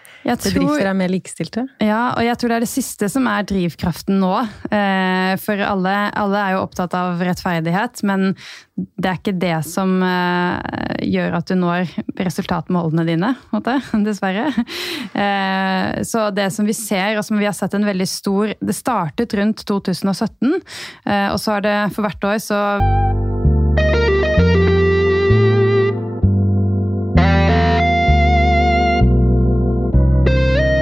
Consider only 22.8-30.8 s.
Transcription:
Already playing: fingered electric bass G1, tonewheel organ G3 B3 F4 A4, lead electric guitar G5
23.45 fingered electric bass D2
23.78 lead electric guitar D#5
23.94 lead electric guitar A#4
24.08 lead electric guitar G4
24.23 lead electric guitar D#5
24.37 fingered electric bass F2, lead electric guitar A#4
24.55 lead electric guitar G4
24.68 lead electric guitar G4
25.30 fingered electric bass A2
26.22 fingered electric bass G2, tonewheel organ G3 A3 B3 F4
27.15 fingered electric bass E2, lead electric guitar D5 G5
27.49 lead electric guitar A4 F5
27.80 lead electric guitar F5
28.08 fingered electric bass D2
29.01 fingered electric bass B1
29.93 fingered electric bass C2, tonewheel organ F3 C#4 D#4 B4
30.24 tonewheel organ D3 E3 C4 A#4, lead electric guitar C5
30.59 lead electric guitar D#5

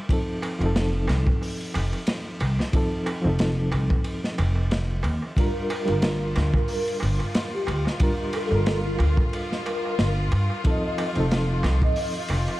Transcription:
Already playing: reed electric piano A#4
0.09 reed electric piano F3 C4 D#4 A4, kick, ride, darbuka tek
0.42 ride, darbuka tek
0.59 upright bass F1, reed electric piano F3 C4, ride, darbuka tek
0.63 reed electric piano D#4 A4
0.75 snare, ride, darbuka tek
1.08 upright bass C2, snare, ride, darbuka tek
1.27 kick, darbuka tek
1.42 open hi-hat, darbuka tek
1.61 ride
1.74 upright bass F1, ride, darbuka tek
1.93 ride, darbuka tek
2.07 snare, ride, darbuka tek
2.40 upright bass C2, ride, darbuka tek
2.59 snare, darbuka tek
2.73 reed electric piano F3 C4 D#4 A4, kick, ride, darbuka tek
3.06 ride, darbuka tek
3.22 upright bass F1, reed electric piano F3 C4, darbuka tek
3.27 reed electric piano D#4 A4
3.39 snare, ride, darbuka tek
3.72 upright bass C2, ride, darbuka tek
3.90 kick, darbuka tek
4.04 ride, darbuka tek
4.24 snare
4.38 upright bass F1, ride, darbuka tek
4.55 darbuka tek
4.71 snare, ride, darbuka tek
5.03 upright bass D#2, ride, darbuka tek
5.22 darbuka tek
5.36 reed electric piano G3 D4 F4, violin section F4, soft synth lead A#4, kick, ride, darbuka tek
5.40 reed electric piano A#4
5.70 ride, darbuka tek
5.85 upright bass G1, reed electric piano G3 D4, ride, darbuka tek
5.90 reed electric piano F4 A#4
6.02 snare, ride, darbuka tek
6.35 upright bass D2, snare, ride, darbuka tek
6.54 soft synth lead A#4, kick, darbuka tek
6.68 open hi-hat, darbuka tek
6.88 ride
7.00 upright bass G1, ride, darbuka tek
7.19 ride, darbuka tek
7.34 snare, ride, darbuka tek
7.53 soft synth lead G4
7.67 upright bass D2, ride, darbuka tek
7.85 snare, darbuka tek
7.99 reed electric piano G3 D4 F4 A#4, kick, ride, darbuka tek
8.33 soft synth lead A4, ride, darbuka tek
8.49 upright bass G1, reed electric piano G3 D4, darbuka tek
8.53 reed electric piano F4 A#4
8.66 snare, ride, darbuka tek
8.85 soft synth lead F4
8.99 upright bass D2, ride, darbuka tek
9.17 kick, darbuka tek
9.33 ride, darbuka tek
9.52 snare
9.66 soft synth lead A#4, ride, darbuka tek
9.85 darbuka tek
9.99 upright bass G1, snare, ride, darbuka tek
10.32 upright bass G2, ride, darbuka tek
10.50 darbuka tek
10.64 reed electric piano F3 C4 D#4 A4, soft synth lead D#5, kick, ride, darbuka tek
10.98 ride, darbuka tek
11.13 upright bass F1, reed electric piano F3 C4 D#4, ride, darbuka tek
11.20 reed electric piano A4
11.31 snare, ride, darbuka tek
11.63 upright bass C2, snare, ride, darbuka tek
11.82 soft synth lead D#5, kick, darbuka tek
11.96 open hi-hat, darbuka tek
12.14 ride
12.28 upright bass F1, ride, darbuka tek
12.47 ride, darbuka tek

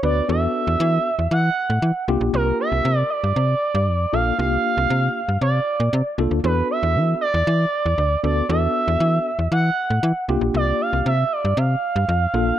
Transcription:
0.03 fm bass D2, tine electric piano B3 D4 F#4 B4, analog synth lead D5
0.29 fm bass E2, tine electric piano B3 D4 F#4 A4, analog synth lead E5
0.67 fm bass E2
0.80 fm bass E3
1.19 fm bass E2
1.31 fm bass E3, analog synth lead F#5
1.70 fm bass A2
1.82 fm bass E3
2.08 fm bass C2, tine electric piano A#3 D4 F4 G4
2.21 fm bass A#1
2.34 fm bass C2, analog synth lead A#4
2.60 analog synth lead E5
2.72 fm bass C2
2.85 fm bass C3
2.98 analog synth lead D5
3.10 analog synth lead D5
3.24 fm bass G2
3.36 fm bass C3
3.75 fm bass G2
3.88 fm bass F2
4.13 fm bass A#1, tine electric piano A#3 D4 F4 A4, analog synth lead F5
4.38 fm bass C2, tine electric piano A#3 D4 F4 G4, analog synth lead F5
4.77 fm bass C2
4.90 fm bass C3
5.29 fm bass G2
5.41 fm bass C3, analog synth lead D5
5.80 fm bass A#2
5.93 fm bass C3
6.18 fm bass C2, tine electric piano A#3 D4 F4 A4
6.31 fm bass D2
6.44 fm bass E2, tine electric piano B3 D4 F#4 A4, analog synth lead B4
6.71 analog synth lead E5
6.83 fm bass E2
6.96 fm bass E3
7.21 analog synth lead D5
7.34 fm bass E2
7.47 fm bass E3
7.86 fm bass E2
7.98 fm bass D2
8.23 fm bass D2, tine electric piano B3 D4 F#4 A4, analog synth lead D5
8.49 fm bass E2, tine electric piano B3 D4 F#4 A4, analog synth lead E5
8.88 fm bass E2
9.00 fm bass E3
9.39 fm bass E2
9.52 fm bass E3, analog synth lead F#5
9.90 fm bass A2
10.03 fm bass E3
10.28 fm bass C2, tine electric piano A#3 D4 F4 G4
10.41 fm bass A#1
10.54 fm bass C2, analog synth lead D5
10.81 analog synth lead F5
10.93 fm bass C2
11.06 fm bass C3, analog synth lead E5
11.32 analog synth lead D5
11.45 fm bass G2
11.57 fm bass C3, analog synth lead F5
11.96 fm bass G2
12.09 fm bass F2
12.34 fm bass A#1, tine electric piano A#3 D4 F4 A4

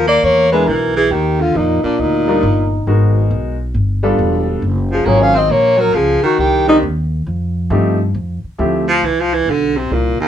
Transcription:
Already playing: upright bass D#2
0.07 baritone saxophone A#3, alto saxophone D5
0.23 upright bass E2, baritone saxophone A#3, alto saxophone C#5
0.52 baritone saxophone G#3, grand piano G#3 B3 D4 E4 A#4, alto saxophone B4
0.67 upright bass B1, baritone saxophone E3, alto saxophone A#4
0.96 baritone saxophone E3, alto saxophone G#4
1.11 upright bass D#2, baritone saxophone D#3, alto saxophone G4
1.40 baritone saxophone D3, alto saxophone F4
1.55 upright bass F2, baritone saxophone A#2, alto saxophone D#4
1.83 baritone saxophone A#2, alto saxophone D4, muted upright bass stroke
1.99 upright bass D2, baritone saxophone A#2, alto saxophone D#4
2.28 grand piano G3 D4 D#4 F4 A#4
2.43 upright bass G1
2.87 upright bass G#1, grand piano G#3 B3 D#4 F#4 A#4
3.31 upright bass B1
3.74 upright bass G1
4.03 grand piano G3 B3 D4 F4 A4
4.18 upright bass E1
4.62 upright bass F#1
4.91 baritone saxophone F3, alto saxophone G#4
5.06 upright bass G#1, grand piano F#3 A#3 C#4 F4 G#4, baritone saxophone A#3, alto saxophone C#5
5.21 baritone saxophone C#4, alto saxophone F5
5.35 baritone saxophone C4, alto saxophone D#5
5.50 upright bass A#1, baritone saxophone A#3, alto saxophone C#5
5.78 baritone saxophone F#3, alto saxophone A#4
5.94 upright bass C#2, baritone saxophone F3, alto saxophone G#4
6.23 baritone saxophone D#3, alto saxophone F#4, muted upright bass stroke
6.38 upright bass C2, baritone saxophone D#3, alto saxophone G4
6.67 baritone saxophone C3, grand piano D#3 A#3 C4 D4 G4, alto saxophone D#4
6.83 upright bass D#2
7.27 upright bass F2
7.70 upright bass G2, grand piano F3 A3 C4 D#4 G4
8.14 upright bass F2
8.44 muted upright bass stroke
8.58 upright bass D2, grand piano F3 A3 C4 E4 G4
8.88 baritone saxophone F3
9.02 upright bass C2, baritone saxophone E3
9.21 baritone saxophone F3
9.34 baritone saxophone E3
9.46 upright bass B1
9.51 baritone saxophone D3
9.77 baritone saxophone C3
9.90 upright bass C2, baritone saxophone A#2
10.21 baritone saxophone D#2

